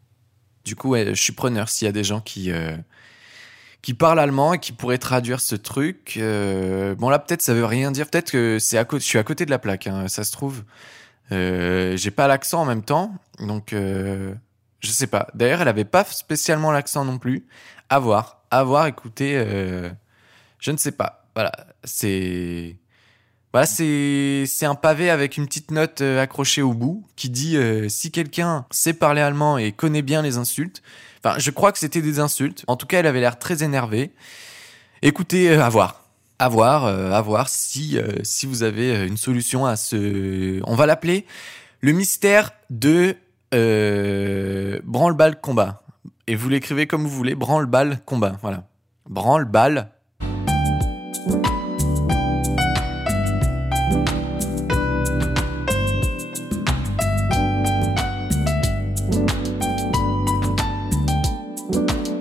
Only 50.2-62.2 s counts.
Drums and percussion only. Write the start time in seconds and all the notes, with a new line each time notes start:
50.47 high conga, shaker
50.65 shaker
50.81 kick, shaker
51.14 shaker
51.29 high conga, shaker
51.46 kick, clap, shaker
51.78 high conga, shaker
51.96 shaker
52.11 kick, shaker
52.44 shaker
52.60 low conga, shaker
52.76 kick, clap, shaker
53.09 high conga, shaker
53.26 shaker
53.41 kick, shaker
53.76 shaker
53.91 high conga, shaker
54.07 kick, clap, shaker
54.39 high conga, shaker
54.57 shaker
54.72 kick, shaker
55.06 shaker
55.21 clap, low conga, shaker
55.37 kick, clap, shaker
55.70 high conga, shaker
55.87 shaker
56.02 kick, shaker
56.19 shaker
56.36 shaker
56.51 high conga, shaker
56.67 kick, clap, shaker
56.85 shaker
57.01 high conga, shaker
57.18 shaker
57.32 kick, open hi-hat, shaker
57.67 shaker
57.82 low conga, shaker
57.98 kick, clap, open hi-hat, shaker
58.30 high conga, shaker
58.47 open hi-hat, shaker
58.63 kick, open hi-hat, shaker
58.97 shaker
59.12 open hi-hat, high conga, shaker
59.28 kick, clap, open hi-hat, shaker
59.45 open hi-hat
59.60 high conga, shaker
59.78 open hi-hat, shaker
59.93 kick, open hi-hat, shaker
60.28 shaker
60.43 clap, low conga, shaker
60.58 kick, clap, open hi-hat, shaker
60.91 high conga, shaker
61.08 open hi-hat, shaker
61.24 kick, open hi-hat, shaker
61.57 shaker
61.73 open hi-hat, high conga, shaker
61.89 kick, clap, open hi-hat, shaker
62.05 open hi-hat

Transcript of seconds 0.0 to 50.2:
Du coup je suis preneur s'il y a des gens qui... Euh, qui parlent allemand et qui pourraient traduire ce truc. Euh, bon là peut-être ça veut rien dire, peut-être que c'est à côté, je suis à côté de la plaque, hein, ça se trouve. Euh, j'ai pas l'accent en même temps, donc je sais pas. D'ailleurs, elle avait pas spécialement l'accent non plus. À voir, à voir. Écoutez, euh, je ne sais pas. Voilà, c'est voilà, c'est c'est un pavé avec une petite note euh, accrochée au bout qui dit euh, si quelqu'un sait parler allemand et connaît bien les insultes. Enfin, je crois que c'était des insultes. En tout cas, elle avait l'air très énervée. Écoutez, à voir. À voir, à voir si si vous avez une solution à ce. On va l'appeler le mystère de euh, branle-balle combat. Et vous l'écrivez comme vous voulez, branle-balle combat. Voilà. Branle-balle,